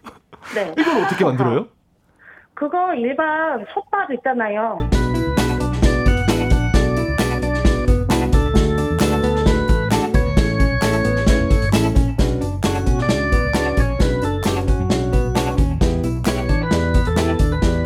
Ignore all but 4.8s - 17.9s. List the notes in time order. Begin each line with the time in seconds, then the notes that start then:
4.92 B1 B3 D4 F#4 B4, kick, snare, closed hi-hat, tambourine
5.14 E4, closed hi-hat, tambourine
5.27 C#2
5.36 B1 B3 D4 F#4 B4, snare, clap, closed hi-hat, tambourine
5.49 closed hi-hat
5.60 B1 D4, closed hi-hat
5.72 snare
5.82 B3 D4 F#4 B4 D5, kick, snare, closed hi-hat
6.06 F#1 B3 F#5, kick, closed hi-hat, tambourine
6.17 closed hi-hat
6.28 A1 B3 D4 E4 F#4 B4, snare, clap, closed hi-hat, tambourine
6.50 A#1 D4 F#5, kick, closed hi-hat, tambourine
6.74 B1 B3 D4 F#4 A4 D5, kick, snare, closed hi-hat, tambourine
6.96 E4, closed hi-hat, tambourine
7.08 C#2
7.19 B1 B3 D4 F#4 B4, snare, clap, closed hi-hat, tambourine
7.31 closed hi-hat
7.42 B1 D4 D5, closed hi-hat, tambourine
7.54 snare
7.64 B3 D4 F#4 B4, kick, snare, closed hi-hat, tambourine
7.88 F#1 B3, kick, closed hi-hat, tambourine
8.09 C2 B3 D4 E4 F#4 B4, snare, clap, closed hi-hat, tambourine
8.33 C#2 D4 A4, kick, closed hi-hat, tambourine
8.54 D2 A3 D4 F#4 A4, kick, snare, closed hi-hat, tambourine
8.78 D4, closed hi-hat, tambourine
8.90 E2
9.00 D2 A3 D4 F#4 A4 B4, snare, clap, closed hi-hat, tambourine
9.22 D2 B3, closed hi-hat, tambourine
9.36 snare
9.45 A3 D4 F#4 A4 B4, kick, snare, closed hi-hat
9.68 A1 A3, kick, closed hi-hat, tambourine
9.91 A3 D4 F#4 A4, snare, clap, closed hi-hat, tambourine
10.14 C#2 B3 C#5, kick, closed hi-hat, tambourine
10.26 D2
10.37 A1 A3 C#4 E4 A4, kick, snare, closed hi-hat, tambourine
10.59 C#4, kick, closed hi-hat, tambourine
10.71 B1
10.82 A1 A3 C#4 E4 A4, snare, clap, closed hi-hat, tambourine
10.93 closed hi-hat
11.05 A1 B3, closed hi-hat, tambourine
11.16 snare
11.27 A3 C#4 E4 B4, kick, snare, closed hi-hat, tambourine
11.39 E1
11.50 F#1 A3, kick, closed hi-hat, tambourine
11.62 G1, closed hi-hat
11.72 A1 A3 C#4 E4 A4, snare, clap, closed hi-hat, tambourine
11.95 A#1 C#4, kick, closed hi-hat, tambourine
12.18 B1 C#4 D4 F#4 B4, kick, snare, closed hi-hat, tambourine
12.41 F#1 D4, closed hi-hat, tambourine
12.64 F#1 C#4 D4 F#4 A4 C#5, snare, clap, closed hi-hat, tambourine
12.75 closed hi-hat
12.86 B2 C#4, kick, closed hi-hat, tambourine
12.98 D5, snare
13.09 C#2 C#4 D4 F#4 D5, snare, closed hi-hat, tambourine
13.32 B3, kick, closed hi-hat, tambourine
13.44 C#2
13.54 C#4 D4 F#4 B4 C#5, snare, clap, closed hi-hat, tambourine
13.77 A#1 C#4 C#5, kick, closed hi-hat, tambourine
13.99 B1 C#4 D4 F#4 B4, kick, snare, closed hi-hat, tambourine
14.22 F#1 D4 A4, closed hi-hat, tambourine
14.44 F#1 C#4 D4 F#4 G4 B4 C#5, snare, clap, closed hi-hat, tambourine
14.57 closed hi-hat
14.67 C#4 F#4, kick, closed hi-hat
14.79 F#2
14.89 B1 C#4 D4 F#4 C#5, snare, closed hi-hat
15.13 B3, kick, closed hi-hat, tambourine
15.24 B1
15.35 C#4 D4 F#4 B4 C#5, snare, clap, closed hi-hat, tambourine
15.57 D#2 C#4, kick, closed hi-hat, tambourine
15.81 E2 B3 E4 G4 B4, kick, snare, closed hi-hat, tambourine
16.03 B1 E4, closed hi-hat, tambourine
16.25 B1 B3 E4 G4 B4 C#5, snare, clap, closed hi-hat, tambourine
16.49 E3 D4, kick, closed hi-hat
16.63 B4
16.71 E2 B3 E4 G4 D5, snare, closed hi-hat, tambourine
16.94 B3, kick, closed hi-hat, tambourine
17.05 E2 A4, closed hi-hat
17.15 B3 E4 G4 B4, snare, clap, closed hi-hat, tambourine
17.39 D#2 D4, kick, closed hi-hat, tambourine
17.52 B4
17.62 E2 B3 E4 G4 D5, kick, snare, closed hi-hat, tambourine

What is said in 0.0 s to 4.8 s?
네. 이걸 어떻게 만들어요? 그거 일반 솥밥 있잖아요.